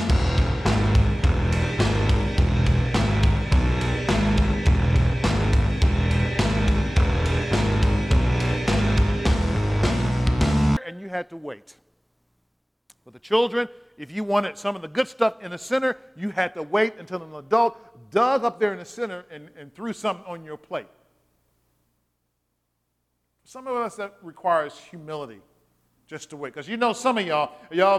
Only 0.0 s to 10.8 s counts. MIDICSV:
0, 0, Header, 1, 3, 480
1, 0, Start_track
1, 0, Tempo, 574163
1, 74, Time_signature, 4, 2, 24, 8
1, 9001, End_track
2, 0, Start_track
2, 0, Title_t, "Picked electric bass"
2, 0, Program_c, 0, 34
2, 74, Note_on_c, 0, 28, 98
2, 407, Note_off_c, 0, 28, 0
2, 543, Note_on_c, 0, 32, 105
2, 880, Note_off_c, 0, 32, 0
2, 1032, Note_on_c, 0, 28, 101
2, 1365, Note_off_c, 0, 28, 0
2, 1493, Note_on_c, 0, 32, 83
2, 1833, Note_off_c, 0, 32, 0
2, 1988, Note_on_c, 0, 28, 103
2, 2323, Note_off_c, 0, 28, 0
2, 2462, Note_on_c, 0, 32, 106
2, 2799, Note_off_c, 0, 32, 0
2, 2938, Note_on_c, 0, 35, 89
2, 3276, Note_off_c, 0, 35, 0
2, 3431, Note_on_c, 0, 32, 86
2, 3764, Note_off_c, 0, 32, 0
2, 3900, Note_on_c, 0, 28, 103
2, 4237, Note_off_c, 0, 28, 0
2, 4380, Note_on_c, 0, 32, 100
2, 4718, Note_off_c, 0, 32, 0
2, 4864, Note_on_c, 0, 28, 96
2, 5200, Note_off_c, 0, 28, 0
2, 5338, Note_on_c, 0, 32, 88
2, 5676, Note_off_c, 0, 32, 0
2, 5823, Note_on_c, 0, 28, 99
2, 6160, Note_off_c, 0, 28, 0
2, 6282, Note_on_c, 0, 32, 92
2, 6626, Note_off_c, 0, 32, 0
2, 6775, Note_on_c, 0, 35, 99
2, 7115, Note_off_c, 0, 35, 0
2, 7257, Note_on_c, 0, 32, 86
2, 7596, Note_off_c, 0, 32, 0
2, 7738, Note_on_c, 0, 28, 88
2, 7972, Note_off_c, 0, 28, 0
2, 7984, Note_on_c, 0, 32, 93
2, 8216, Note_off_c, 0, 32, 0
2, 8228, Note_on_c, 0, 35, 91
2, 8686, Note_off_c, 0, 35, 0
2, 8702, Note_on_c, 0, 38, 92
2, 9001, Note_off_c, 0, 38, 0
2, 9001, End_track
3, 0, Start_track
3, 0, Title_t, "Drums"
3, 81, Note_on_c, 9, 36, 115
3, 83, Note_on_c, 9, 49, 116
3, 165, Note_off_c, 9, 36, 0
3, 166, Note_off_c, 9, 49, 0
3, 317, Note_on_c, 9, 36, 76
3, 320, Note_on_c, 9, 51, 64
3, 401, Note_off_c, 9, 36, 0
3, 403, Note_off_c, 9, 51, 0
3, 554, Note_on_c, 9, 38, 106
3, 554, Note_on_c, 9, 51, 96
3, 637, Note_off_c, 9, 38, 0
3, 638, Note_off_c, 9, 51, 0
3, 795, Note_on_c, 9, 36, 102
3, 798, Note_on_c, 9, 51, 77
3, 879, Note_off_c, 9, 36, 0
3, 881, Note_off_c, 9, 51, 0
3, 1035, Note_on_c, 9, 36, 116
3, 1036, Note_on_c, 9, 51, 107
3, 1118, Note_off_c, 9, 36, 0
3, 1119, Note_off_c, 9, 51, 0
3, 1274, Note_on_c, 9, 51, 85
3, 1357, Note_off_c, 9, 51, 0
3, 1505, Note_on_c, 9, 38, 117
3, 1506, Note_on_c, 9, 51, 109
3, 1589, Note_off_c, 9, 38, 0
3, 1590, Note_off_c, 9, 51, 0
3, 1750, Note_on_c, 9, 51, 84
3, 1751, Note_on_c, 9, 36, 92
3, 1834, Note_off_c, 9, 36, 0
3, 1834, Note_off_c, 9, 51, 0
3, 1990, Note_on_c, 9, 36, 108
3, 1990, Note_on_c, 9, 51, 111
3, 2074, Note_off_c, 9, 36, 0
3, 2074, Note_off_c, 9, 51, 0
3, 2226, Note_on_c, 9, 51, 73
3, 2229, Note_on_c, 9, 36, 72
3, 2310, Note_off_c, 9, 51, 0
3, 2312, Note_off_c, 9, 36, 0
3, 2461, Note_on_c, 9, 38, 110
3, 2462, Note_on_c, 9, 51, 103
3, 2545, Note_off_c, 9, 38, 0
3, 2546, Note_off_c, 9, 51, 0
3, 2701, Note_on_c, 9, 51, 87
3, 2705, Note_on_c, 9, 36, 95
3, 2784, Note_off_c, 9, 51, 0
3, 2789, Note_off_c, 9, 36, 0
3, 2943, Note_on_c, 9, 51, 117
3, 2945, Note_on_c, 9, 36, 119
3, 3026, Note_off_c, 9, 51, 0
3, 3029, Note_off_c, 9, 36, 0
3, 3186, Note_on_c, 9, 51, 83
3, 3269, Note_off_c, 9, 51, 0
3, 3416, Note_on_c, 9, 38, 120
3, 3417, Note_on_c, 9, 51, 106
3, 3500, Note_off_c, 9, 38, 0
3, 3501, Note_off_c, 9, 51, 0
3, 3656, Note_on_c, 9, 51, 78
3, 3662, Note_on_c, 9, 36, 86
3, 3740, Note_off_c, 9, 51, 0
3, 3746, Note_off_c, 9, 36, 0
3, 3891, Note_on_c, 9, 51, 104
3, 3901, Note_on_c, 9, 36, 118
3, 3975, Note_off_c, 9, 51, 0
3, 3985, Note_off_c, 9, 36, 0
3, 4144, Note_on_c, 9, 36, 74
3, 4144, Note_on_c, 9, 51, 69
3, 4227, Note_off_c, 9, 51, 0
3, 4228, Note_off_c, 9, 36, 0
3, 4380, Note_on_c, 9, 38, 112
3, 4381, Note_on_c, 9, 51, 104
3, 4463, Note_off_c, 9, 38, 0
3, 4464, Note_off_c, 9, 51, 0
3, 4626, Note_on_c, 9, 36, 98
3, 4628, Note_on_c, 9, 51, 82
3, 4710, Note_off_c, 9, 36, 0
3, 4711, Note_off_c, 9, 51, 0
3, 4864, Note_on_c, 9, 36, 116
3, 4865, Note_on_c, 9, 51, 99
3, 4948, Note_off_c, 9, 36, 0
3, 4948, Note_off_c, 9, 51, 0
3, 5107, Note_on_c, 9, 51, 73
3, 5191, Note_off_c, 9, 51, 0
3, 5342, Note_on_c, 9, 38, 125
3, 5343, Note_on_c, 9, 51, 106
3, 5426, Note_off_c, 9, 38, 0
3, 5426, Note_off_c, 9, 51, 0
3, 5584, Note_on_c, 9, 36, 85
3, 5584, Note_on_c, 9, 51, 84
3, 5668, Note_off_c, 9, 36, 0
3, 5668, Note_off_c, 9, 51, 0
3, 5819, Note_on_c, 9, 51, 111
3, 5824, Note_on_c, 9, 36, 114
3, 5902, Note_off_c, 9, 51, 0
3, 5908, Note_off_c, 9, 36, 0
3, 6065, Note_on_c, 9, 51, 81
3, 6149, Note_off_c, 9, 51, 0
3, 6298, Note_on_c, 9, 38, 121
3, 6298, Note_on_c, 9, 51, 106
3, 6381, Note_off_c, 9, 38, 0
3, 6382, Note_off_c, 9, 51, 0
3, 6544, Note_on_c, 9, 36, 88
3, 6544, Note_on_c, 9, 51, 86
3, 6627, Note_off_c, 9, 51, 0
3, 6628, Note_off_c, 9, 36, 0
3, 6779, Note_on_c, 9, 51, 114
3, 6784, Note_on_c, 9, 36, 121
3, 6862, Note_off_c, 9, 51, 0
3, 6867, Note_off_c, 9, 36, 0
3, 7023, Note_on_c, 9, 51, 87
3, 7107, Note_off_c, 9, 51, 0
3, 7255, Note_on_c, 9, 38, 119
3, 7256, Note_on_c, 9, 51, 118
3, 7339, Note_off_c, 9, 38, 0
3, 7339, Note_off_c, 9, 51, 0
3, 7501, Note_on_c, 9, 51, 82
3, 7506, Note_on_c, 9, 36, 82
3, 7585, Note_off_c, 9, 51, 0
3, 7590, Note_off_c, 9, 36, 0
3, 7737, Note_on_c, 9, 38, 113
3, 7737, Note_on_c, 9, 46, 60
3, 7745, Note_on_c, 9, 36, 123
3, 7820, Note_off_c, 9, 38, 0
3, 7821, Note_off_c, 9, 46, 0
3, 7828, Note_off_c, 9, 36, 0
3, 8221, Note_on_c, 9, 38, 110
3, 8222, Note_on_c, 9, 46, 54
3, 8305, Note_off_c, 9, 38, 0
3, 8306, Note_off_c, 9, 46, 0
3, 8587, Note_on_c, 9, 36, 89
3, 8671, Note_off_c, 9, 36, 0
3, 8703, Note_on_c, 9, 38, 127
3, 8704, Note_on_c, 9, 46, 68
3, 8707, Note_on_c, 9, 36, 105
3, 8787, Note_off_c, 9, 38, 0
3, 8788, Note_off_c, 9, 46, 0
3, 8790, Note_off_c, 9, 36, 0
3, 9001, End_track
0, 0, End_of_file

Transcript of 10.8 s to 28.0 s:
and you had to wait. For the children, if you wanted some of the good stuff in the center, you had to wait until an adult dug up there in the center and, and threw something on your plate. Some of us, that requires humility just to wait. Because you know, some of y'all, y'all